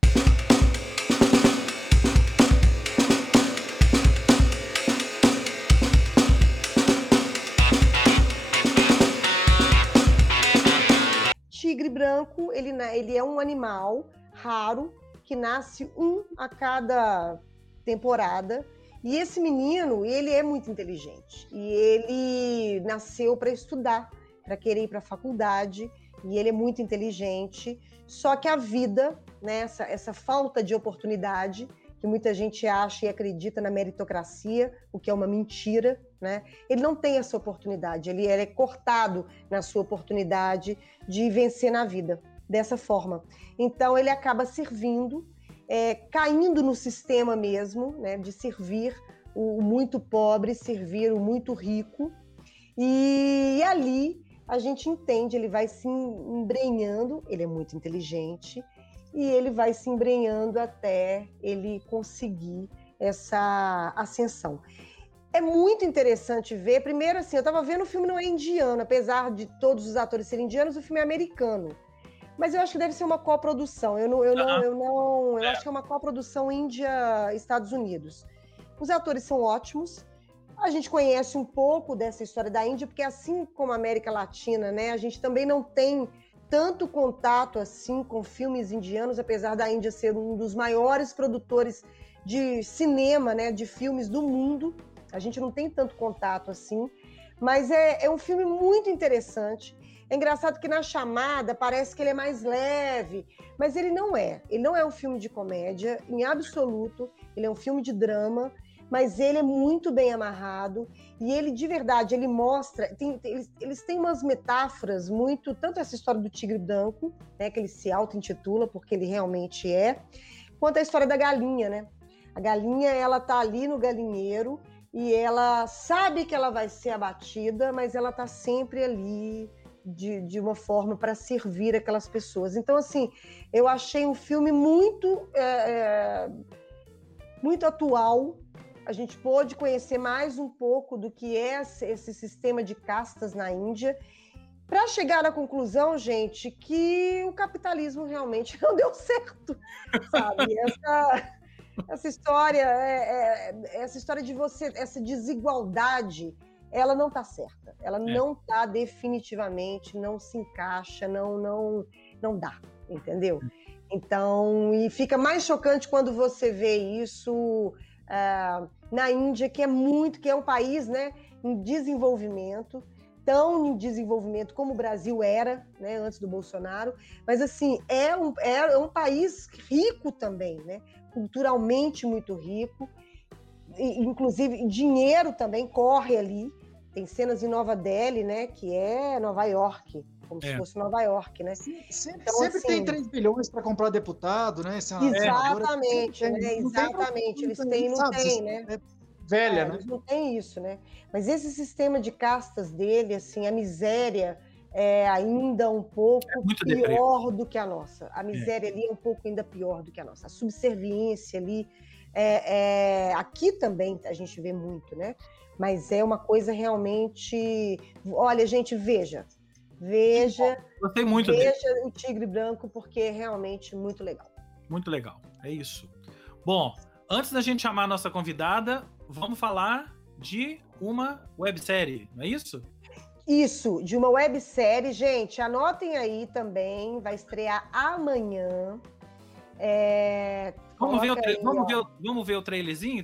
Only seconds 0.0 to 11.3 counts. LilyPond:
<<
  \new Staff \with { instrumentName = "Distorted electric guitar" } { \clef bass \time 4/4 \key b \minor \tempo 4 = 127 r1 | r1 | r1 | r1 |
b,16 r8 b,16 a,16 r8. b,16 r16 b,16 r8. fis8~ | fis8 b,16 r4 b,16 b16 r16 d16 a,4 b,16 | }
  \new DrumStaff \with { instrumentName = "Drums" } \drummode { \time 4/4 <bd cymr>16 sn16 <bd cymr>16 cymr16 <cymr sn>16 bd16 cymr8 cymr16 sn16 <cymr sn>16 <cymr sn>16 <cymr sn>8 cymr8 | <bd cymr>16 sn16 <bd cymr>16 cymr16 <cymr sn>16 bd16 <bd cymr>8 cymr16 sn16 <cymr sn>8 <cymr sn>8 cymr16 cymr16 | <bd cymr>16 sn16 <bd cymr>16 cymr16 <cymr sn>16 bd16 cymr8 cymr16 sn16 cymr8 <cymr sn>8 cymr8 | <bd cymr>16 sn16 <bd cymr>16 cymr16 <cymr sn>16 bd16 <bd cymr>8 cymr16 sn16 <cymr sn>8 <cymr sn>8 cymr16 cymr16 |
<bd cymr>16 sn16 <bd cymr>16 cymr16 <cymr sn>16 bd16 cymr8 cymr16 sn16 <cymr sn>16 <cymr sn>16 <cymr sn>8 cymr8 | <bd cymr>16 sn16 <bd cymr>16 cymr16 <cymr sn>16 bd16 <bd cymr>8 cymr16 sn16 <cymr sn>8 <cymr sn>8 cymr16 cymr16 | }
>>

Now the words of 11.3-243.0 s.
tigre branco ele, na- ele é um animal raro que nasce um a cada temporada. E esse menino, ele é muito inteligente. E ele nasceu para estudar, para querer ir para a faculdade. E ele é muito inteligente. Só que a vida, né, essa, essa falta de oportunidade, que muita gente acha e acredita na meritocracia, o que é uma mentira, né? Ele não tem essa oportunidade, ele, ele é cortado na sua oportunidade de vencer na vida dessa forma. Então ele acaba servindo, é, caindo no sistema mesmo, né, de servir o muito pobre, servir o muito rico, e ali a gente entende, ele vai se embrenhando, ele é muito inteligente, e ele vai se embrenhando até ele conseguir essa ascensão. É muito interessante ver. Primeiro, assim, eu estava vendo o filme não é indiano, apesar de todos os atores serem indianos, o filme é americano. Mas eu acho que deve ser uma coprodução. Eu não, eu não, eu não, eu acho que é uma coprodução Índia-Estados Unidos. Os atores são ótimos. A gente conhece um pouco dessa história da Índia, porque assim como a América Latina, né, a gente também não tem tanto contato assim com filmes indianos, apesar da Índia ser um dos maiores produtores de cinema, né, de filmes do mundo. A gente não tem tanto contato assim, mas é, é um filme muito interessante. É engraçado que na chamada parece que ele é mais leve, mas ele não é. Ele não é um filme de comédia, em absoluto. Ele é um filme de drama, mas ele é muito bem amarrado e ele de verdade ele mostra tem- eles, eles têm umas metáforas muito tanto essa história do tigre branco né que ele se auto intitula porque ele realmente é quanto a história da galinha né a galinha ela tá ali no galinheiro e ela sabe que ela vai ser abatida mas ela tá sempre ali de, de uma forma para servir aquelas pessoas. Então assim eu achei um filme muito é, é, muito atual. A gente pôde conhecer mais um pouco do que é esse sistema de castas na Índia, para chegar à conclusão, gente, que o capitalismo realmente não deu certo, sabe? Essa, essa história, é- é- essa história de você, essa desigualdade, ela não está certa. Ela não está definitivamente, não se encaixa, não, não, não dá, entendeu? Então, e fica mais chocante quando você vê isso ah, na Índia, que é muito, que é um país, né, em desenvolvimento, tão em desenvolvimento como o Brasil era, né, antes do Bolsonaro, mas assim, é um, é um país rico também, né, culturalmente muito rico, inclusive dinheiro também corre ali, tem cenas em Nova Delhi, né, que é Nova York, como se É. fosse Nova York, né? Sempre, Então, sempre assim, tem 3 bilhões para comprar deputado, né? senador, Exatamente, sempre né? tem. Não tem Exatamente. Eles têm, não sabe, tem, né? é velha, É, né? Eles não têm isso, né? Mas esse sistema de castas dele, assim, a miséria é ainda um pouco muito pior do que a nossa. A miséria ali é um pouco ainda pior do que a nossa. A subserviência ali, é, é- aqui também a gente vê muito, né? Mas é uma coisa realmente. Olha, gente, veja. Veja. Gostei muito dele. Veja o Tigre Branco, porque é realmente muito legal. Muito legal. É isso. Bom, antes da gente chamar a nossa convidada, vamos falar de uma websérie, não é isso? Isso, de uma websérie, gente, anotem aí também, vai estrear amanhã. É, Vamos ver, o coloca tra- aí, vamos, ver, vamos ver o trailerzinho?